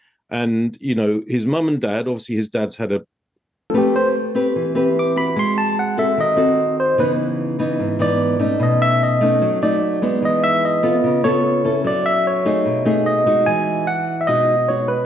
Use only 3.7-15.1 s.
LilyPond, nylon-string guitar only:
\new Staff \with { instrumentName = "Nylon-string guitar" } { \time 4/4 \key e \major \tempo 4 = 148 << { <c' g' b'>4 r8 <c' g' b'>4 <c' g' b'>4 <c' fis'>8~ | <c' fis'>4. <bis fis' a'>4 <bis fis' a'>4. | <e b dis'>4. <e b dis'>4 <e b dis'>4 <a cis' dis'>8~ | <a cis' dis'>4. <a cis' dis'>4 <a dis'>4 <gis b dis'>8~ |
<gis b dis'>4. <b f' a'>4 <b eis' a'>4 <cis' e' a'>8~ | <cis' e' a'>4. <a dis' gis'>4 <a dis' gis'>4 <gis dis' fis'>8~ | <gis dis' fis'>4 r4 <gis dis' fis'>8 r8 <gis dis' fis'>8 r8 | } \\ { a2 e2 | gis2 dis2 | cis2 gis,2 | b,2 fis2 |
e2 cis2 | fis2 b,2 | e2 b,2 | } >> }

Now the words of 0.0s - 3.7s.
And, you know, his mum and dad, obviously his dad's had a